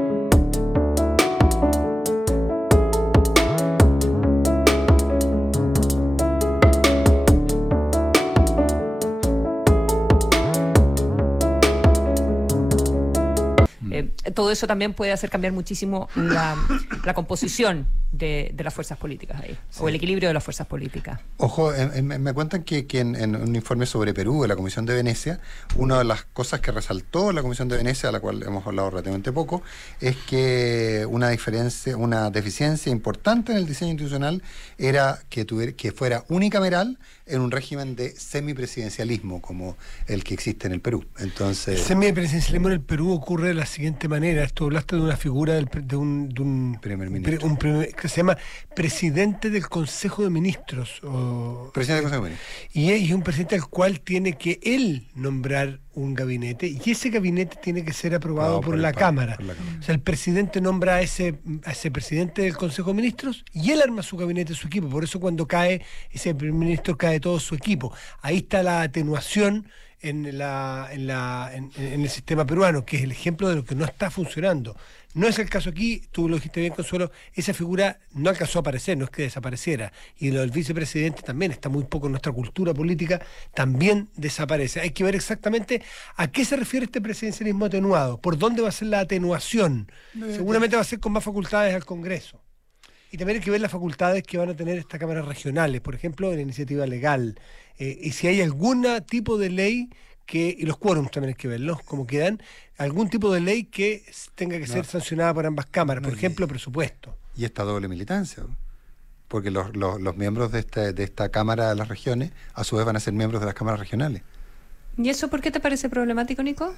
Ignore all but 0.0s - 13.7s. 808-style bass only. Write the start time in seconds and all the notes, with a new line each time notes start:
0.32 D1
0.75 D2
1.41 A1
1.62 D2
2.28 A1
2.71 A1
3.14 A1
3.47 E3
3.80 C#2
4.12 G#2
4.23 C#2
4.88 C#2
5.54 G#2
5.65 C#2
5.75 C#2
6.62 C#2
7.06 C#2
7.28 D1
7.71 D2
8.36 A1
8.58 D2
9.23 A1
9.67 A1
10.10 A1
10.43 E3
10.75 C#2
11.08 G#2
11.19 C#2
11.84 C#2
12.49 G#2
12.60 C#2
12.71 C#2
13.58 C#2